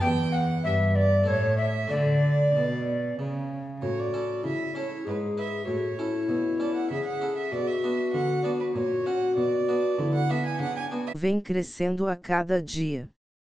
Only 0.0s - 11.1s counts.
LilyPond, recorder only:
\new Staff \with { instrumentName = "Recorder" } { \time 3/4 \key d \major \tempo 4 = 97 g''8 fis''8 e''8 d''8 cis''8 e''8 | d''2 r4 | \key a \major fis'4 e'4 gis'4 | fis'8 e'4. gis'4 |
fis'2 fis'4~ | fis'4 e'8 r8 d'4 | }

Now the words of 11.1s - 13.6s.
vem crescendo a cada dia.